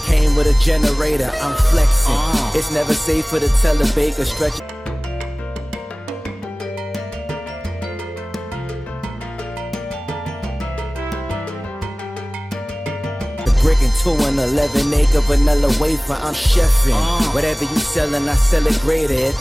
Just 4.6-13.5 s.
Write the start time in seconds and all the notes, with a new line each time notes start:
Already playing: D2 C5 E5
4.68 A3 A4 C5, high conga, high timbale
4.86 C2, high bongo, low bongo, high conga, low timbale
5.04 F3 F4 D5 F5, high timbale
5.20 high bongo, high conga, high timbale, claves
5.38 A#3 A#4 C5, high conga
5.56 high bongo, high conga, high timbale, low timbale
5.73 G2 A#3 A#4 C5, high bongo, high conga, high timbale, claves
5.90 F3 F4 F5, high bongo, high conga
6.07 A#3 A#4 C5, high bongo, high conga, high timbale
6.25 G2, high bongo, low bongo, high conga, high timbale, claves
6.42 G3 G4 G5, high bongo, high conga, low timbale
6.60 G3 G4 A#4 D5 G5, cowbell, high conga, low agogo
6.77 A#4 D5, high conga, low agogo
6.94 A#3 A#4 D5 E5, cowbell, high conga, low agogo
7.12 D2 D5 F5, cowbell, high conga, low agogo
7.29 A#3 A#4 D5 F5, cowbell, high conga, low conga, low agogo
7.46 A#3 A#4 C5 D5 E5, high conga, low agogo
7.61 F2 E5, cowbell, high conga
7.65 A#4 D5, low timbale, low agogo
7.81 F3 F4 A4 C5 F5, cowbell, high conga, low agogo
7.99 cowbell, high conga, low agogo
8.16 A3 A4 C5, high conga, low agogo
8.34 A3 A4 C5, cowbell, high conga
8.51 C2 F3 F4 F5, low agogo
8.69 cowbell, high conga, low agogo
8.86 C2 A3 A4 C5, high conga
9.03 A#1, cowbell, high conga, low timbale, low agogo
9.20 F3 F4 F5, cowbell, high conga, low agogo
9.38 F3 F4 D5 F5, cowbell, high conga, low agogo
9.56 D5 F5, high conga, low agogo
9.73 A#3 A#4 D5 G5, cowbell, high conga, low agogo
9.90 F2 F5 A5, cowbell, high conga, low agogo
10.08 A#3 A#4 D5 F5 A5, cowbell, high conga, low conga, low agogo
10.25 A#3 A#4 D5 E5 G5, high conga, low conga, low agogo
10.42 C2 D5 F5, cowbell, high conga, low timbale, low agogo
10.60 E3 E4 C5 E5, cowbell, high conga, low agogo
10.77 cowbell, high conga, low agogo
10.95 G3 E4 G4 C5, high conga, low agogo
11.12 G3 G4 C5, cowbell, high conga
11.29 G2 E3 D4 E4 E5, low agogo
11.47 C4, cowbell, high conga, low agogo
11.64 F2 G3 G4 C5, high conga
11.81 G2, cowbell, high conga, low timbale, low agogo
11.99 G3 G4 G5, cowbell, high conga, low agogo
12.16 G3 G4 G5, cowbell, high conga, low agogo
12.34 high conga, low agogo, claves
12.51 A#3 A#4 D5, cowbell, high conga, low agogo
12.68 G2 D5 F5, cowbell, high conga, low agogo
12.86 A#3 A#4 D5 F5, cowbell, high conga, low conga, low agogo, claves
13.04 A#3 A#4 D5 E5 G5, high conga, low conga, low agogo
13.20 D2 D5 G5, cowbell, high conga, low timbale, low agogo
13.38 F3 F4 F5 A5, cowbell, high conga, low agogo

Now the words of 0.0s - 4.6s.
came with a generator. I'm flexing. Uh. It's never safer to tell a baker stretch